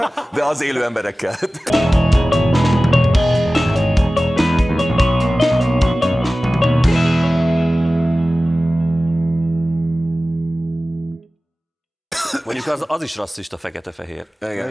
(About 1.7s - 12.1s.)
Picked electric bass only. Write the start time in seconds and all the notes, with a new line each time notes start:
Already playing: E1
1.82 E1
2.13 E1
2.32 G#1
2.53 E1
2.84 E1
3.15 E1
3.46 E1
3.66 G#1
3.97 E1
4.18 E1
4.39 E2
4.69 D#2
4.90 A#1
5.00 B1
5.31 A#1
5.52 B1
5.82 A#1
6.03 F#2
6.13 B1
6.43 B1
6.64 D#2
6.84 E2